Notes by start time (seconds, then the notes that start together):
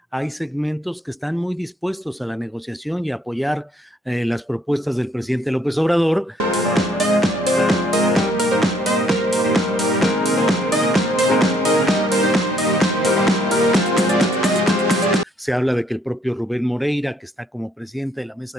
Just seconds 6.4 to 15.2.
Already playing: F3 G#3 C4 F4 G#4 C5, riser
6.53 open hi-hat
6.65 G#3 C4 F4 G#4 D5
6.77 kick, snare
7.00 G#3 C4 F4 G#4 D#5, open hi-hat
7.23 G#3 C4 F4 G#4 D5, kick, snare
7.46 C5, open hi-hat
7.57 G#3 C4 F4 G#4 C5 D5
7.70 kick, snare
7.93 G#3 C4 F4 G#4 A#4 D#5, open hi-hat
8.16 D#3 G3 A#3 D#4 G4 A#4, kick, snare
8.39 A#4, open hi-hat
8.51 G3 A#3 D#4 G4 A#4 C5
8.63 kick, snare
8.86 G3 A#3 D#4 G4 C5 D#5, open hi-hat
9.09 G3 A#3 D#4 G4 A#4 C5, kick, snare
9.33 open hi-hat
9.44 G3 A#3 D#4 G4 C5
9.55 G3 A#3 D#4 A#4, kick, snare
9.79 G3 A#3 D#4 G4 A#4, open hi-hat
10.01 G#3 A#3 C4 D#4 G#4 A#4, kick, snare
10.26 open hi-hat
10.37 A#3 C4 D#4 G#4 C5
10.49 kick, snare
10.72 A#3 C4 D#4 G#4 D#5, open hi-hat
10.95 A#3 C4 D#4 G#4 C5, kick, snare
11.19 C5, open hi-hat
11.29 G#3 A#3 C4 D#4 G#4 A#4 C5
11.42 kick, snare
11.65 A#3 C4 D#4 G#4 A#4 D#5, open hi-hat
11.88 G3 A#3 D#4 G4 A#4 D#5, kick, snare
12.12 C5, open hi-hat
12.23 G3 A#3 D#4 G4 C5
12.35 kick, snare
12.58 G3 A#3 D#4 G4 D#5, open hi-hat
12.81 G3 A#3 D#4 G4 C5, kick, snare
13.04 G3 A#3 D#4 A#4, open hi-hat
13.16 G3 A#3 D#4 G4 C5
13.28 kick, snare
13.51 G3 A#3 D#4 G4 A#4, open hi-hat
13.73 F3 G#3 C4 F4 G#4 C5, kick, snare, closed hi-hat, shaker
13.86 closed hi-hat, shaker
13.98 snare, open hi-hat, shaker
14.09 G#3 C4 F4 G#4 D5, closed hi-hat, shaker
14.21 kick, snare, closed hi-hat, shaker
14.33 closed hi-hat, shaker
14.44 G#3 C4 F4 G#4 D#5, snare, open hi-hat, shaker
14.56 closed hi-hat, shaker
14.66 G#3 C4 F4 G#4 C5, kick, snare, closed hi-hat, shaker
14.79 closed hi-hat, shaker
14.91 snare, open hi-hat, shaker
15.02 G#3 C4 F4 G#4 D5, closed hi-hat, shaker
15.14 kick, snare, closed hi-hat, shaker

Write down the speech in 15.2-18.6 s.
Se habla de que el propio Rubén Moreira, que está como presidente de la mesa